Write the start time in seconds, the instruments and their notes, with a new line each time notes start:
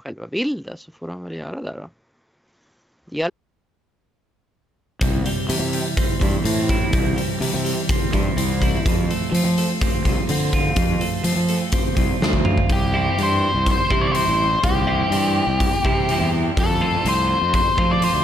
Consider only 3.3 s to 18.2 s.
5.01 fingered electric bass C2, clean electric guitar C3, kick, open hi-hat
5.26 clean electric guitar G3, open hi-hat
5.49 fingered electric bass C3, clean electric guitar E3, open hi-hat
5.60 fingered electric bass C3
5.73 clean electric guitar G3, open hi-hat
5.97 clean electric guitar C4, kick, open hi-hat
6.21 fingered electric bass G2, clean electric guitar E3, kick, open hi-hat
6.45 fingered electric bass A2, clean electric guitar C4, open hi-hat
6.69 clean electric guitar E4, kick, open hi-hat
6.93 fingered electric bass C2, clean electric guitar C3, kick, open hi-hat
7.17 clean electric guitar G3, open hi-hat
7.40 fingered electric bass C3, clean electric guitar E3, open hi-hat
7.54 fingered electric bass C3
7.65 clean electric guitar G3, open hi-hat
7.89 clean electric guitar C4, kick, open hi-hat
8.12 fingered electric bass G2, clean electric guitar E3, kick, open hi-hat
8.36 fingered electric bass C2, clean electric guitar C4, open hi-hat
8.62 clean electric guitar E4, kick, open hi-hat
8.86 fingered electric bass F2, clean electric guitar F3, kick, open hi-hat
9.11 clean electric guitar A3, open hi-hat
9.32 fingered electric bass F3, clean electric guitar F3, open hi-hat
9.45 fingered electric bass F3
9.58 clean electric guitar A3, open hi-hat
9.81 clean electric guitar C4, kick, open hi-hat
10.05 fingered electric bass C2, clean electric guitar F3, kick, open hi-hat
10.29 fingered electric bass D3, clean electric guitar C4, open hi-hat
10.53 clean electric guitar F4, kick, open hi-hat
10.76 fingered electric bass F2, clean electric guitar F3, kick, open hi-hat
11.01 clean electric guitar A3, open hi-hat
11.24 fingered electric bass F3, clean electric guitar F3, open hi-hat
11.36 fingered electric bass F3
11.49 clean electric guitar A3, open hi-hat
11.72 clean electric guitar C4, kick, open hi-hat
11.97 fingered electric bass C2, clean electric guitar F3, kick, open hi-hat
12.21 fingered electric bass D2, clean electric guitar C4, snare
12.33 kick
12.45 clean electric guitar F4, mid tom
12.58 kick
12.70 fingered electric bass C2, lead electric guitar G4, kick, open hi-hat
12.94 clean electric guitar E3 G3 C4 E4
13.18 fingered electric bass G2, clean electric guitar E3 G3 C4 E4, open hi-hat
13.23 lead electric guitar C5
13.54 fingered electric bass C2
13.66 kick, open hi-hat
13.71 lead electric guitar C5
13.90 fingered electric bass C3, clean electric guitar E3 G3 C4 E4, kick
14.01 lead electric guitar D5
14.12 clean electric guitar E3 G3 C4, lead electric guitar C5, open hi-hat
14.16 clean electric guitar E4
14.28 fingered electric bass A1
14.63 fingered electric bass C2, lead electric guitar G4, kick, open hi-hat
14.87 clean electric guitar E3 G3 C4 E4
15.10 fingered electric bass G2, clean electric guitar E3 G3 C4 E4, open hi-hat
15.47 fingered electric bass C2
15.60 kick, open hi-hat
15.85 fingered electric bass C3, clean electric guitar E3 G3 C4 E4, kick
16.09 clean electric guitar E3 G3 C4 E4, open hi-hat
16.20 fingered electric bass E2
16.57 fingered electric bass F2, lead electric guitar A4, kick, open hi-hat
16.81 clean electric guitar F3 A3 C4 F4
17.05 fingered electric bass C2, clean electric guitar F3 A3 C4 F4, lead electric guitar C5, open hi-hat
17.42 fingered electric bass F2
17.54 lead electric guitar C5, kick, open hi-hat
17.78 fingered electric bass F3, clean electric guitar F3 A3 C4 F4, kick
17.91 lead electric guitar D5
18.02 clean electric guitar F3 A3 C4 F4, lead electric guitar C5, open hi-hat
18.14 fingered electric bass D2